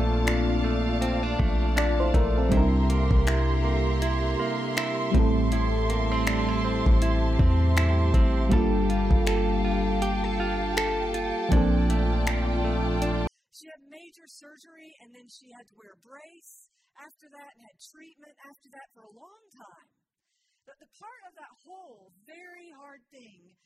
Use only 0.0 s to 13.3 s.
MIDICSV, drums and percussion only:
0, 0, Header, 1, 2, 480
1, 0, Start_track
1, 0, Tempo, 750000
1, 1613, Time_signature, 4, 2, 24, 8
1, 8495, End_track
2, 0, Start_track
2, 0, Title_t, "Drums"
2, 173, Note_on_c, 9, 42, 61
2, 177, Note_on_c, 9, 26, 106
2, 237, Note_off_c, 9, 42, 0
2, 241, Note_off_c, 9, 26, 0
2, 654, Note_on_c, 9, 42, 71
2, 718, Note_off_c, 9, 42, 0
2, 894, Note_on_c, 9, 36, 107
2, 958, Note_off_c, 9, 36, 0
2, 1133, Note_on_c, 9, 42, 65
2, 1139, Note_on_c, 9, 26, 103
2, 1197, Note_off_c, 9, 42, 0
2, 1203, Note_off_c, 9, 26, 0
2, 1371, Note_on_c, 9, 36, 97
2, 1373, Note_on_c, 9, 42, 62
2, 1435, Note_off_c, 9, 36, 0
2, 1437, Note_off_c, 9, 42, 0
2, 1611, Note_on_c, 9, 42, 67
2, 1613, Note_on_c, 9, 36, 101
2, 1675, Note_off_c, 9, 42, 0
2, 1677, Note_off_c, 9, 36, 0
2, 1855, Note_on_c, 9, 42, 64
2, 1919, Note_off_c, 9, 42, 0
2, 1989, Note_on_c, 9, 36, 92
2, 2053, Note_off_c, 9, 36, 0
2, 2092, Note_on_c, 9, 42, 57
2, 2096, Note_on_c, 9, 26, 106
2, 2156, Note_off_c, 9, 42, 0
2, 2160, Note_off_c, 9, 26, 0
2, 2573, Note_on_c, 9, 42, 71
2, 2637, Note_off_c, 9, 42, 0
2, 3052, Note_on_c, 9, 42, 61
2, 3057, Note_on_c, 9, 26, 97
2, 3116, Note_off_c, 9, 42, 0
2, 3121, Note_off_c, 9, 26, 0
2, 3293, Note_on_c, 9, 36, 102
2, 3293, Note_on_c, 9, 42, 61
2, 3357, Note_off_c, 9, 36, 0
2, 3357, Note_off_c, 9, 42, 0
2, 3532, Note_on_c, 9, 42, 66
2, 3596, Note_off_c, 9, 42, 0
2, 3775, Note_on_c, 9, 42, 63
2, 3839, Note_off_c, 9, 42, 0
2, 4011, Note_on_c, 9, 42, 58
2, 4015, Note_on_c, 9, 26, 104
2, 4075, Note_off_c, 9, 42, 0
2, 4079, Note_off_c, 9, 26, 0
2, 4393, Note_on_c, 9, 36, 88
2, 4457, Note_off_c, 9, 36, 0
2, 4491, Note_on_c, 9, 42, 72
2, 4555, Note_off_c, 9, 42, 0
2, 4732, Note_on_c, 9, 36, 109
2, 4796, Note_off_c, 9, 36, 0
2, 4971, Note_on_c, 9, 42, 65
2, 4976, Note_on_c, 9, 26, 100
2, 5035, Note_off_c, 9, 42, 0
2, 5040, Note_off_c, 9, 26, 0
2, 5210, Note_on_c, 9, 36, 93
2, 5212, Note_on_c, 9, 42, 59
2, 5274, Note_off_c, 9, 36, 0
2, 5276, Note_off_c, 9, 42, 0
2, 5450, Note_on_c, 9, 42, 68
2, 5452, Note_on_c, 9, 36, 105
2, 5514, Note_off_c, 9, 42, 0
2, 5516, Note_off_c, 9, 36, 0
2, 5695, Note_on_c, 9, 42, 62
2, 5759, Note_off_c, 9, 42, 0
2, 5829, Note_on_c, 9, 36, 91
2, 5893, Note_off_c, 9, 36, 0
2, 5930, Note_on_c, 9, 42, 63
2, 5935, Note_on_c, 9, 26, 106
2, 5994, Note_off_c, 9, 42, 0
2, 5999, Note_off_c, 9, 26, 0
2, 6413, Note_on_c, 9, 42, 72
2, 6477, Note_off_c, 9, 42, 0
2, 6892, Note_on_c, 9, 42, 65
2, 6898, Note_on_c, 9, 26, 101
2, 6956, Note_off_c, 9, 42, 0
2, 6962, Note_off_c, 9, 26, 0
2, 7131, Note_on_c, 9, 42, 60
2, 7195, Note_off_c, 9, 42, 0
2, 7371, Note_on_c, 9, 42, 68
2, 7372, Note_on_c, 9, 36, 104
2, 7435, Note_off_c, 9, 42, 0
2, 7436, Note_off_c, 9, 36, 0
2, 7616, Note_on_c, 9, 42, 62
2, 7680, Note_off_c, 9, 42, 0
2, 7851, Note_on_c, 9, 42, 63
2, 7855, Note_on_c, 9, 26, 108
2, 7915, Note_off_c, 9, 42, 0
2, 7919, Note_off_c, 9, 26, 0
2, 8332, Note_on_c, 9, 42, 74
2, 8396, Note_off_c, 9, 42, 0
2, 8495, End_track
0, 0, End_of_file